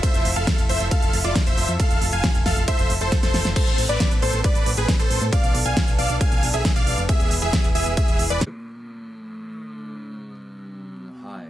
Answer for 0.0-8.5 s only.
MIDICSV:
0, 0, Header, 1, 6, 480
1, 0, Start_track
1, 0, Tempo, 441176
1, 34, Time_signature, 4, 2, 24, 8
1, 9202, End_track
2, 0, Start_track
2, 0, Title_t, "Digital synth lead"
2, 0, Program_c, 0, 84
2, 32, Note_on_c, 0, 76, 107
2, 315, Note_off_c, 0, 76, 0
2, 395, Note_on_c, 0, 77, 95
2, 677, Note_off_c, 0, 77, 0
2, 754, Note_on_c, 0, 76, 95
2, 942, Note_off_c, 0, 76, 0
2, 994, Note_on_c, 0, 77, 93
2, 1276, Note_off_c, 0, 77, 0
2, 1356, Note_on_c, 0, 74, 90
2, 1543, Note_off_c, 0, 74, 0
2, 1596, Note_on_c, 0, 76, 95
2, 1878, Note_off_c, 0, 76, 0
2, 1957, Note_on_c, 0, 77, 102
2, 2238, Note_off_c, 0, 77, 0
2, 2315, Note_on_c, 0, 80, 96
2, 2597, Note_off_c, 0, 80, 0
2, 2675, Note_on_c, 0, 77, 92
2, 2863, Note_off_c, 0, 77, 0
2, 2915, Note_on_c, 0, 76, 100
2, 3197, Note_off_c, 0, 76, 0
2, 3275, Note_on_c, 0, 72, 89
2, 3463, Note_off_c, 0, 72, 0
2, 3514, Note_on_c, 0, 72, 100
2, 3797, Note_off_c, 0, 72, 0
2, 3874, Note_on_c, 0, 72, 104
2, 4156, Note_off_c, 0, 72, 0
2, 4232, Note_on_c, 0, 74, 99
2, 4516, Note_off_c, 0, 74, 0
2, 4592, Note_on_c, 0, 72, 93
2, 4781, Note_off_c, 0, 72, 0
2, 4833, Note_on_c, 0, 74, 97
2, 5116, Note_off_c, 0, 74, 0
2, 5193, Note_on_c, 0, 71, 88
2, 5382, Note_off_c, 0, 71, 0
2, 5433, Note_on_c, 0, 72, 99
2, 5716, Note_off_c, 0, 72, 0
2, 5795, Note_on_c, 0, 77, 107
2, 6077, Note_off_c, 0, 77, 0
2, 6153, Note_on_c, 0, 80, 97
2, 6436, Note_off_c, 0, 80, 0
2, 6513, Note_on_c, 0, 77, 95
2, 6702, Note_off_c, 0, 77, 0
2, 6753, Note_on_c, 0, 80, 93
2, 7036, Note_off_c, 0, 80, 0
2, 7112, Note_on_c, 0, 76, 91
2, 7301, Note_off_c, 0, 76, 0
2, 7353, Note_on_c, 0, 77, 101
2, 7636, Note_off_c, 0, 77, 0
2, 7712, Note_on_c, 0, 76, 103
2, 7995, Note_off_c, 0, 76, 0
2, 8074, Note_on_c, 0, 76, 95
2, 8356, Note_off_c, 0, 76, 0
2, 8432, Note_on_c, 0, 76, 96
2, 8621, Note_off_c, 0, 76, 0
2, 8673, Note_on_c, 0, 76, 97
2, 8956, Note_off_c, 0, 76, 0
2, 9032, Note_on_c, 0, 74, 87
2, 9202, Note_off_c, 0, 74, 0
2, 9202, End_track
3, 0, Start_track
3, 0, Title_t, "Supersaw synth"
3, 0, Program_c, 1, 81
3, 32, Note_on_c, 1, 72, 79
3, 32, Note_on_c, 1, 76, 102
3, 315, Note_off_c, 1, 72, 0
3, 316, Note_off_c, 1, 76, 0
3, 393, Note_on_c, 1, 77, 100
3, 394, Note_on_c, 1, 69, 81
3, 676, Note_off_c, 1, 77, 0
3, 677, Note_off_c, 1, 69, 0
3, 754, Note_on_c, 1, 72, 74
3, 754, Note_on_c, 1, 76, 90
3, 942, Note_off_c, 1, 72, 0
3, 942, Note_off_c, 1, 76, 0
3, 995, Note_on_c, 1, 77, 96
3, 996, Note_on_c, 1, 69, 77
3, 1277, Note_off_c, 1, 69, 0
3, 1277, Note_off_c, 1, 77, 0
3, 1355, Note_on_c, 1, 65, 81
3, 1355, Note_on_c, 1, 74, 92
3, 1543, Note_off_c, 1, 65, 0
3, 1543, Note_off_c, 1, 74, 0
3, 1595, Note_on_c, 1, 72, 78
3, 1596, Note_on_c, 1, 76, 98
3, 1877, Note_off_c, 1, 72, 0
3, 1877, Note_off_c, 1, 76, 0
3, 1954, Note_on_c, 1, 69, 77
3, 1955, Note_on_c, 1, 77, 103
3, 2236, Note_off_c, 1, 69, 0
3, 2237, Note_off_c, 1, 77, 0
3, 2315, Note_on_c, 1, 77, 80
3, 2316, Note_on_c, 1, 80, 98
3, 2597, Note_off_c, 1, 77, 0
3, 2598, Note_off_c, 1, 80, 0
3, 2675, Note_on_c, 1, 69, 77
3, 2676, Note_on_c, 1, 77, 90
3, 2863, Note_off_c, 1, 69, 0
3, 2863, Note_off_c, 1, 77, 0
3, 2917, Note_on_c, 1, 72, 80
3, 2918, Note_on_c, 1, 76, 97
3, 3198, Note_off_c, 1, 72, 0
3, 3198, Note_off_c, 1, 76, 0
3, 3279, Note_on_c, 1, 69, 82
3, 3279, Note_on_c, 1, 72, 93
3, 3465, Note_off_c, 1, 69, 0
3, 3465, Note_off_c, 1, 72, 0
3, 3515, Note_on_c, 1, 72, 95
3, 3516, Note_on_c, 1, 69, 77
3, 3797, Note_off_c, 1, 69, 0
3, 3797, Note_off_c, 1, 72, 0
3, 3875, Note_on_c, 1, 69, 82
3, 3875, Note_on_c, 1, 72, 102
3, 4157, Note_off_c, 1, 69, 0
3, 4157, Note_off_c, 1, 72, 0
3, 4235, Note_on_c, 1, 71, 82
3, 4235, Note_on_c, 1, 74, 101
3, 4517, Note_off_c, 1, 71, 0
3, 4517, Note_off_c, 1, 74, 0
3, 4595, Note_on_c, 1, 69, 76
3, 4595, Note_on_c, 1, 72, 90
3, 4783, Note_off_c, 1, 69, 0
3, 4783, Note_off_c, 1, 72, 0
3, 4835, Note_on_c, 1, 71, 80
3, 4835, Note_on_c, 1, 74, 94
3, 5117, Note_off_c, 1, 71, 0
3, 5117, Note_off_c, 1, 74, 0
3, 5196, Note_on_c, 1, 68, 82
3, 5196, Note_on_c, 1, 71, 95
3, 5383, Note_off_c, 1, 68, 0
3, 5383, Note_off_c, 1, 71, 0
3, 5433, Note_on_c, 1, 69, 78
3, 5434, Note_on_c, 1, 72, 93
3, 5716, Note_off_c, 1, 69, 0
3, 5716, Note_off_c, 1, 72, 0
3, 5793, Note_on_c, 1, 74, 79
3, 5794, Note_on_c, 1, 77, 102
3, 6076, Note_off_c, 1, 74, 0
3, 6077, Note_off_c, 1, 77, 0
3, 6153, Note_on_c, 1, 77, 81
3, 6153, Note_on_c, 1, 80, 100
3, 6436, Note_off_c, 1, 77, 0
3, 6436, Note_off_c, 1, 80, 0
3, 6511, Note_on_c, 1, 74, 79
3, 6511, Note_on_c, 1, 77, 91
3, 6701, Note_off_c, 1, 74, 0
3, 6701, Note_off_c, 1, 77, 0
3, 6753, Note_on_c, 1, 77, 81
3, 6753, Note_on_c, 1, 80, 97
3, 7036, Note_off_c, 1, 77, 0
3, 7036, Note_off_c, 1, 80, 0
3, 7112, Note_on_c, 1, 68, 81
3, 7113, Note_on_c, 1, 76, 93
3, 7301, Note_off_c, 1, 68, 0
3, 7302, Note_off_c, 1, 76, 0
3, 7353, Note_on_c, 1, 74, 79
3, 7353, Note_on_c, 1, 77, 95
3, 7636, Note_off_c, 1, 74, 0
3, 7636, Note_off_c, 1, 77, 0
3, 7712, Note_on_c, 1, 68, 80
3, 7713, Note_on_c, 1, 76, 101
3, 7995, Note_off_c, 1, 68, 0
3, 7996, Note_off_c, 1, 76, 0
3, 8072, Note_on_c, 1, 68, 80
3, 8073, Note_on_c, 1, 76, 100
3, 8355, Note_off_c, 1, 68, 0
3, 8356, Note_off_c, 1, 76, 0
3, 8431, Note_on_c, 1, 76, 87
3, 8432, Note_on_c, 1, 68, 79
3, 8621, Note_off_c, 1, 68, 0
3, 8621, Note_off_c, 1, 76, 0
3, 8673, Note_on_c, 1, 68, 79
3, 8673, Note_on_c, 1, 76, 100
3, 8956, Note_off_c, 1, 68, 0
3, 8956, Note_off_c, 1, 76, 0
3, 9033, Note_on_c, 1, 74, 92
3, 9034, Note_on_c, 1, 71, 82
3, 9202, Note_off_c, 1, 71, 0
3, 9202, Note_off_c, 1, 74, 0
3, 9202, End_track
4, 0, Start_track
4, 0, Title_t, "Analog synth pad"
4, 0, Program_c, 2, 89
4, 0, Note_on_c, 2, 64, 76
4, 0, Note_on_c, 2, 65, 74
4, 0, Note_on_c, 2, 69, 88
4, 3830, Note_off_c, 2, 64, 0
4, 3831, Note_off_c, 2, 65, 0
4, 3872, Note_on_c, 2, 60, 74
4, 3873, Note_on_c, 2, 59, 83
4, 5751, Note_off_c, 2, 69, 0
4, 5774, Note_off_c, 2, 59, 0
4, 5774, Note_off_c, 2, 60, 0
4, 5793, Note_on_c, 2, 59, 82
4, 5793, Note_on_c, 2, 62, 73
4, 5794, Note_on_c, 2, 69, 89
4, 7694, Note_off_c, 2, 62, 0
4, 7695, Note_off_c, 2, 69, 0
4, 7715, Note_on_c, 2, 64, 76
4, 7715, Note_on_c, 2, 68, 92
4, 9202, Note_off_c, 2, 59, 0
4, 9202, Note_off_c, 2, 64, 0
4, 9202, Note_off_c, 2, 68, 0
4, 9202, End_track
5, 0, Start_track
5, 0, Title_t, "FM bass"
5, 0, Program_c, 3, 39
5, 153, Note_on_c, 3, 29, 91
5, 251, Note_off_c, 3, 29, 0
5, 273, Note_on_c, 3, 29, 103
5, 371, Note_off_c, 3, 29, 0
5, 394, Note_on_c, 3, 29, 95
5, 491, Note_off_c, 3, 29, 0
5, 633, Note_on_c, 3, 29, 93
5, 731, Note_off_c, 3, 29, 0
5, 753, Note_on_c, 3, 29, 101
5, 851, Note_off_c, 3, 29, 0
5, 873, Note_on_c, 3, 29, 92
5, 970, Note_off_c, 3, 29, 0
5, 1113, Note_on_c, 3, 29, 90
5, 1211, Note_off_c, 3, 29, 0
5, 1233, Note_on_c, 3, 29, 99
5, 1331, Note_off_c, 3, 29, 0
5, 1353, Note_on_c, 3, 29, 90
5, 1451, Note_off_c, 3, 29, 0
5, 1594, Note_on_c, 3, 29, 89
5, 1691, Note_off_c, 3, 29, 0
5, 1713, Note_on_c, 3, 29, 97
5, 1811, Note_off_c, 3, 29, 0
5, 1832, Note_on_c, 3, 41, 92
5, 1930, Note_off_c, 3, 41, 0
5, 2072, Note_on_c, 3, 29, 89
5, 2170, Note_off_c, 3, 29, 0
5, 2193, Note_on_c, 3, 29, 103
5, 2291, Note_off_c, 3, 29, 0
5, 2311, Note_on_c, 3, 29, 97
5, 2410, Note_off_c, 3, 29, 0
5, 2553, Note_on_c, 3, 29, 89
5, 2651, Note_off_c, 3, 29, 0
5, 2675, Note_on_c, 3, 29, 98
5, 2771, Note_off_c, 3, 29, 0
5, 2794, Note_on_c, 3, 29, 93
5, 2891, Note_off_c, 3, 29, 0
5, 3033, Note_on_c, 3, 29, 87
5, 3131, Note_off_c, 3, 29, 0
5, 3153, Note_on_c, 3, 29, 99
5, 3251, Note_off_c, 3, 29, 0
5, 3274, Note_on_c, 3, 29, 90
5, 3371, Note_off_c, 3, 29, 0
5, 3513, Note_on_c, 3, 29, 88
5, 3611, Note_off_c, 3, 29, 0
5, 3634, Note_on_c, 3, 29, 97
5, 3731, Note_off_c, 3, 29, 0
5, 3753, Note_on_c, 3, 29, 93
5, 3851, Note_off_c, 3, 29, 0
5, 3993, Note_on_c, 3, 33, 88
5, 4091, Note_off_c, 3, 33, 0
5, 4113, Note_on_c, 3, 33, 100
5, 4211, Note_off_c, 3, 33, 0
5, 4235, Note_on_c, 3, 33, 92
5, 4331, Note_off_c, 3, 33, 0
5, 4474, Note_on_c, 3, 33, 90
5, 4571, Note_off_c, 3, 33, 0
5, 4593, Note_on_c, 3, 33, 103
5, 4691, Note_off_c, 3, 33, 0
5, 4713, Note_on_c, 3, 33, 93
5, 4811, Note_off_c, 3, 33, 0
5, 4953, Note_on_c, 3, 33, 89
5, 5051, Note_off_c, 3, 33, 0
5, 5072, Note_on_c, 3, 33, 96
5, 5170, Note_off_c, 3, 33, 0
5, 5193, Note_on_c, 3, 33, 93
5, 5291, Note_off_c, 3, 33, 0
5, 5433, Note_on_c, 3, 33, 88
5, 5530, Note_off_c, 3, 33, 0
5, 5552, Note_on_c, 3, 33, 96
5, 5650, Note_off_c, 3, 33, 0
5, 5672, Note_on_c, 3, 45, 96
5, 5770, Note_off_c, 3, 45, 0
5, 5913, Note_on_c, 3, 35, 88
5, 6010, Note_off_c, 3, 35, 0
5, 6033, Note_on_c, 3, 35, 103
5, 6130, Note_off_c, 3, 35, 0
5, 6152, Note_on_c, 3, 35, 93
5, 6250, Note_off_c, 3, 35, 0
5, 6394, Note_on_c, 3, 35, 87
5, 6491, Note_off_c, 3, 35, 0
5, 6513, Note_on_c, 3, 35, 98
5, 6610, Note_off_c, 3, 35, 0
5, 6633, Note_on_c, 3, 35, 92
5, 6730, Note_off_c, 3, 35, 0
5, 6873, Note_on_c, 3, 35, 88
5, 6970, Note_off_c, 3, 35, 0
5, 6994, Note_on_c, 3, 35, 98
5, 7091, Note_off_c, 3, 35, 0
5, 7114, Note_on_c, 3, 35, 92
5, 7211, Note_off_c, 3, 35, 0
5, 7354, Note_on_c, 3, 35, 90
5, 7451, Note_off_c, 3, 35, 0
5, 7473, Note_on_c, 3, 35, 96
5, 7571, Note_off_c, 3, 35, 0
5, 7595, Note_on_c, 3, 29, 94
5, 7692, Note_off_c, 3, 29, 0
5, 7834, Note_on_c, 3, 28, 89
5, 7931, Note_off_c, 3, 28, 0
5, 7954, Note_on_c, 3, 28, 99
5, 8051, Note_off_c, 3, 28, 0
5, 8075, Note_on_c, 3, 28, 97
5, 8172, Note_off_c, 3, 28, 0
5, 8314, Note_on_c, 3, 28, 90
5, 8411, Note_off_c, 3, 28, 0
5, 8435, Note_on_c, 3, 28, 99
5, 8532, Note_off_c, 3, 28, 0
5, 8554, Note_on_c, 3, 28, 90
5, 8651, Note_off_c, 3, 28, 0
5, 8795, Note_on_c, 3, 28, 88
5, 8891, Note_off_c, 3, 28, 0
5, 8914, Note_on_c, 3, 28, 100
5, 9011, Note_off_c, 3, 28, 0
5, 9034, Note_on_c, 3, 28, 92
5, 9131, Note_off_c, 3, 28, 0
5, 9202, End_track
6, 0, Start_track
6, 0, Title_t, "Drums"
6, 34, Note_on_c, 9, 36, 115
6, 35, Note_on_c, 9, 42, 95
6, 35, Note_on_c, 9, 51, 72
6, 143, Note_off_c, 9, 36, 0
6, 144, Note_off_c, 9, 42, 0
6, 144, Note_off_c, 9, 51, 0
6, 154, Note_on_c, 9, 42, 57
6, 263, Note_off_c, 9, 42, 0
6, 274, Note_on_c, 9, 46, 100
6, 383, Note_off_c, 9, 46, 0
6, 395, Note_on_c, 9, 42, 54
6, 504, Note_off_c, 9, 42, 0
6, 514, Note_on_c, 9, 36, 113
6, 514, Note_on_c, 9, 38, 114
6, 514, Note_on_c, 9, 42, 93
6, 514, Note_on_c, 9, 51, 71
6, 623, Note_off_c, 9, 36, 0
6, 623, Note_off_c, 9, 38, 0
6, 623, Note_off_c, 9, 42, 0
6, 623, Note_off_c, 9, 51, 0
6, 635, Note_on_c, 9, 42, 55
6, 744, Note_off_c, 9, 42, 0
6, 754, Note_on_c, 9, 46, 91
6, 863, Note_off_c, 9, 46, 0
6, 875, Note_on_c, 9, 42, 56
6, 984, Note_off_c, 9, 42, 0
6, 994, Note_on_c, 9, 36, 116
6, 994, Note_on_c, 9, 42, 100
6, 994, Note_on_c, 9, 51, 70
6, 1102, Note_off_c, 9, 42, 0
6, 1102, Note_off_c, 9, 51, 0
6, 1103, Note_off_c, 9, 36, 0
6, 1114, Note_on_c, 9, 42, 56
6, 1223, Note_off_c, 9, 42, 0
6, 1234, Note_on_c, 9, 46, 100
6, 1343, Note_off_c, 9, 46, 0
6, 1354, Note_on_c, 9, 42, 55
6, 1463, Note_off_c, 9, 42, 0
6, 1474, Note_on_c, 9, 36, 116
6, 1474, Note_on_c, 9, 38, 115
6, 1474, Note_on_c, 9, 42, 94
6, 1474, Note_on_c, 9, 51, 72
6, 1583, Note_off_c, 9, 36, 0
6, 1583, Note_off_c, 9, 38, 0
6, 1583, Note_off_c, 9, 42, 0
6, 1583, Note_off_c, 9, 51, 0
6, 1594, Note_on_c, 9, 42, 57
6, 1703, Note_off_c, 9, 42, 0
6, 1714, Note_on_c, 9, 46, 86
6, 1823, Note_off_c, 9, 46, 0
6, 1834, Note_on_c, 9, 42, 54
6, 1943, Note_off_c, 9, 42, 0
6, 1954, Note_on_c, 9, 36, 112
6, 1954, Note_on_c, 9, 42, 97
6, 1954, Note_on_c, 9, 51, 71
6, 2063, Note_off_c, 9, 36, 0
6, 2063, Note_off_c, 9, 42, 0
6, 2063, Note_off_c, 9, 51, 0
6, 2074, Note_on_c, 9, 42, 57
6, 2183, Note_off_c, 9, 42, 0
6, 2194, Note_on_c, 9, 46, 104
6, 2302, Note_off_c, 9, 46, 0
6, 2314, Note_on_c, 9, 42, 53
6, 2423, Note_off_c, 9, 42, 0
6, 2434, Note_on_c, 9, 36, 116
6, 2434, Note_on_c, 9, 38, 123
6, 2434, Note_on_c, 9, 42, 100
6, 2434, Note_on_c, 9, 51, 67
6, 2542, Note_off_c, 9, 38, 0
6, 2542, Note_off_c, 9, 42, 0
6, 2542, Note_off_c, 9, 51, 0
6, 2543, Note_off_c, 9, 36, 0
6, 2554, Note_on_c, 9, 42, 55
6, 2663, Note_off_c, 9, 42, 0
6, 2674, Note_on_c, 9, 36, 61
6, 2674, Note_on_c, 9, 38, 63
6, 2674, Note_on_c, 9, 46, 92
6, 2783, Note_off_c, 9, 36, 0
6, 2783, Note_off_c, 9, 38, 0
6, 2783, Note_off_c, 9, 46, 0
6, 2794, Note_on_c, 9, 42, 54
6, 2903, Note_off_c, 9, 42, 0
6, 2914, Note_on_c, 9, 36, 120
6, 2914, Note_on_c, 9, 42, 100
6, 2914, Note_on_c, 9, 51, 70
6, 3023, Note_off_c, 9, 36, 0
6, 3023, Note_off_c, 9, 42, 0
6, 3023, Note_off_c, 9, 51, 0
6, 3034, Note_on_c, 9, 42, 57
6, 3142, Note_off_c, 9, 42, 0
6, 3154, Note_on_c, 9, 46, 106
6, 3263, Note_off_c, 9, 46, 0
6, 3275, Note_on_c, 9, 42, 55
6, 3384, Note_off_c, 9, 42, 0
6, 3394, Note_on_c, 9, 36, 116
6, 3395, Note_on_c, 9, 38, 60
6, 3395, Note_on_c, 9, 42, 93
6, 3395, Note_on_c, 9, 51, 69
6, 3503, Note_off_c, 9, 36, 0
6, 3503, Note_off_c, 9, 38, 0
6, 3503, Note_off_c, 9, 42, 0
6, 3503, Note_off_c, 9, 51, 0
6, 3515, Note_on_c, 9, 38, 64
6, 3515, Note_on_c, 9, 42, 58
6, 3623, Note_off_c, 9, 38, 0
6, 3623, Note_off_c, 9, 42, 0
6, 3635, Note_on_c, 9, 38, 85
6, 3635, Note_on_c, 9, 46, 89
6, 3744, Note_off_c, 9, 38, 0
6, 3744, Note_off_c, 9, 46, 0
6, 3754, Note_on_c, 9, 38, 82
6, 3754, Note_on_c, 9, 42, 54
6, 3863, Note_off_c, 9, 38, 0
6, 3863, Note_off_c, 9, 42, 0
6, 3874, Note_on_c, 9, 36, 121
6, 3874, Note_on_c, 9, 42, 100
6, 3874, Note_on_c, 9, 49, 77
6, 3874, Note_on_c, 9, 51, 67
6, 3983, Note_off_c, 9, 36, 0
6, 3983, Note_off_c, 9, 42, 0
6, 3983, Note_off_c, 9, 49, 0
6, 3983, Note_off_c, 9, 51, 0
6, 3994, Note_on_c, 9, 42, 56
6, 4103, Note_off_c, 9, 42, 0
6, 4114, Note_on_c, 9, 46, 108
6, 4223, Note_off_c, 9, 46, 0
6, 4234, Note_on_c, 9, 42, 52
6, 4343, Note_off_c, 9, 42, 0
6, 4354, Note_on_c, 9, 38, 125
6, 4354, Note_on_c, 9, 42, 96
6, 4354, Note_on_c, 9, 51, 67
6, 4355, Note_on_c, 9, 36, 124
6, 4463, Note_off_c, 9, 36, 0
6, 4463, Note_off_c, 9, 38, 0
6, 4463, Note_off_c, 9, 42, 0
6, 4463, Note_off_c, 9, 51, 0
6, 4475, Note_on_c, 9, 42, 56
6, 4584, Note_off_c, 9, 42, 0
6, 4594, Note_on_c, 9, 46, 90
6, 4703, Note_off_c, 9, 46, 0
6, 4714, Note_on_c, 9, 42, 55
6, 4823, Note_off_c, 9, 42, 0
6, 4833, Note_on_c, 9, 42, 96
6, 4833, Note_on_c, 9, 51, 67
6, 4835, Note_on_c, 9, 36, 127
6, 4942, Note_off_c, 9, 42, 0
6, 4942, Note_off_c, 9, 51, 0
6, 4943, Note_off_c, 9, 36, 0
6, 4953, Note_on_c, 9, 42, 56
6, 5062, Note_off_c, 9, 42, 0
6, 5073, Note_on_c, 9, 46, 104
6, 5182, Note_off_c, 9, 46, 0
6, 5194, Note_on_c, 9, 42, 56
6, 5302, Note_off_c, 9, 42, 0
6, 5315, Note_on_c, 9, 36, 123
6, 5315, Note_on_c, 9, 38, 121
6, 5315, Note_on_c, 9, 42, 95
6, 5315, Note_on_c, 9, 51, 66
6, 5423, Note_off_c, 9, 36, 0
6, 5423, Note_off_c, 9, 38, 0
6, 5423, Note_off_c, 9, 42, 0
6, 5423, Note_off_c, 9, 51, 0
6, 5435, Note_on_c, 9, 42, 57
6, 5544, Note_off_c, 9, 42, 0
6, 5555, Note_on_c, 9, 46, 93
6, 5664, Note_off_c, 9, 46, 0
6, 5675, Note_on_c, 9, 42, 54
6, 5784, Note_off_c, 9, 42, 0
6, 5794, Note_on_c, 9, 36, 121
6, 5795, Note_on_c, 9, 42, 96
6, 5795, Note_on_c, 9, 51, 67
6, 5903, Note_off_c, 9, 36, 0
6, 5904, Note_off_c, 9, 42, 0
6, 5904, Note_off_c, 9, 51, 0
6, 5915, Note_on_c, 9, 42, 54
6, 6024, Note_off_c, 9, 42, 0
6, 6034, Note_on_c, 9, 46, 107
6, 6143, Note_off_c, 9, 46, 0
6, 6155, Note_on_c, 9, 42, 55
6, 6264, Note_off_c, 9, 42, 0
6, 6274, Note_on_c, 9, 36, 123
6, 6275, Note_on_c, 9, 38, 127
6, 6275, Note_on_c, 9, 42, 93
6, 6275, Note_on_c, 9, 51, 66
6, 6383, Note_off_c, 9, 36, 0
6, 6384, Note_off_c, 9, 38, 0
6, 6384, Note_off_c, 9, 42, 0
6, 6384, Note_off_c, 9, 51, 0
6, 6395, Note_on_c, 9, 42, 56
6, 6504, Note_off_c, 9, 42, 0
6, 6514, Note_on_c, 9, 46, 96
6, 6623, Note_off_c, 9, 46, 0
6, 6635, Note_on_c, 9, 42, 54
6, 6744, Note_off_c, 9, 42, 0
6, 6754, Note_on_c, 9, 36, 127
6, 6755, Note_on_c, 9, 42, 97
6, 6755, Note_on_c, 9, 51, 65
6, 6863, Note_off_c, 9, 36, 0
6, 6864, Note_off_c, 9, 42, 0
6, 6864, Note_off_c, 9, 51, 0
6, 6875, Note_on_c, 9, 42, 55
6, 6983, Note_off_c, 9, 42, 0
6, 6995, Note_on_c, 9, 46, 109
6, 7103, Note_off_c, 9, 46, 0
6, 7114, Note_on_c, 9, 42, 55
6, 7223, Note_off_c, 9, 42, 0
6, 7234, Note_on_c, 9, 36, 127
6, 7235, Note_on_c, 9, 38, 124
6, 7235, Note_on_c, 9, 42, 93
6, 7235, Note_on_c, 9, 51, 64
6, 7343, Note_off_c, 9, 36, 0
6, 7343, Note_off_c, 9, 38, 0
6, 7343, Note_off_c, 9, 42, 0
6, 7343, Note_off_c, 9, 51, 0
6, 7354, Note_on_c, 9, 42, 54
6, 7462, Note_off_c, 9, 42, 0
6, 7474, Note_on_c, 9, 46, 94
6, 7583, Note_off_c, 9, 46, 0
6, 7594, Note_on_c, 9, 42, 53
6, 7703, Note_off_c, 9, 42, 0
6, 7714, Note_on_c, 9, 36, 123
6, 7714, Note_on_c, 9, 42, 94
6, 7714, Note_on_c, 9, 51, 64
6, 7822, Note_off_c, 9, 42, 0
6, 7822, Note_off_c, 9, 51, 0
6, 7823, Note_off_c, 9, 36, 0
6, 7834, Note_on_c, 9, 42, 53
6, 7943, Note_off_c, 9, 42, 0
6, 7953, Note_on_c, 9, 46, 111
6, 8062, Note_off_c, 9, 46, 0
6, 8074, Note_on_c, 9, 42, 51
6, 8183, Note_off_c, 9, 42, 0
6, 8194, Note_on_c, 9, 36, 127
6, 8194, Note_on_c, 9, 38, 123
6, 8194, Note_on_c, 9, 42, 89
6, 8194, Note_on_c, 9, 51, 62
6, 8303, Note_off_c, 9, 36, 0
6, 8303, Note_off_c, 9, 38, 0
6, 8303, Note_off_c, 9, 42, 0
6, 8303, Note_off_c, 9, 51, 0
6, 8314, Note_on_c, 9, 42, 53
6, 8423, Note_off_c, 9, 42, 0
6, 8434, Note_on_c, 9, 46, 98
6, 8542, Note_off_c, 9, 46, 0
6, 8554, Note_on_c, 9, 42, 52
6, 8663, Note_off_c, 9, 42, 0
6, 8673, Note_on_c, 9, 42, 91
6, 8673, Note_on_c, 9, 51, 66
6, 8674, Note_on_c, 9, 36, 127
6, 8782, Note_off_c, 9, 42, 0
6, 8782, Note_off_c, 9, 51, 0
6, 8783, Note_off_c, 9, 36, 0
6, 8793, Note_on_c, 9, 42, 55
6, 8902, Note_off_c, 9, 42, 0
6, 8913, Note_on_c, 9, 46, 112
6, 9022, Note_off_c, 9, 46, 0
6, 9034, Note_on_c, 9, 42, 53
6, 9142, Note_off_c, 9, 42, 0
6, 9153, Note_on_c, 9, 38, 125
6, 9153, Note_on_c, 9, 42, 88
6, 9153, Note_on_c, 9, 51, 66
6, 9154, Note_on_c, 9, 36, 126
6, 9202, Note_off_c, 9, 36, 0
6, 9202, Note_off_c, 9, 38, 0
6, 9202, Note_off_c, 9, 42, 0
6, 9202, Note_off_c, 9, 51, 0
6, 9202, End_track
0, 0, End_of_file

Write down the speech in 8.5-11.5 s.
うーん。はい。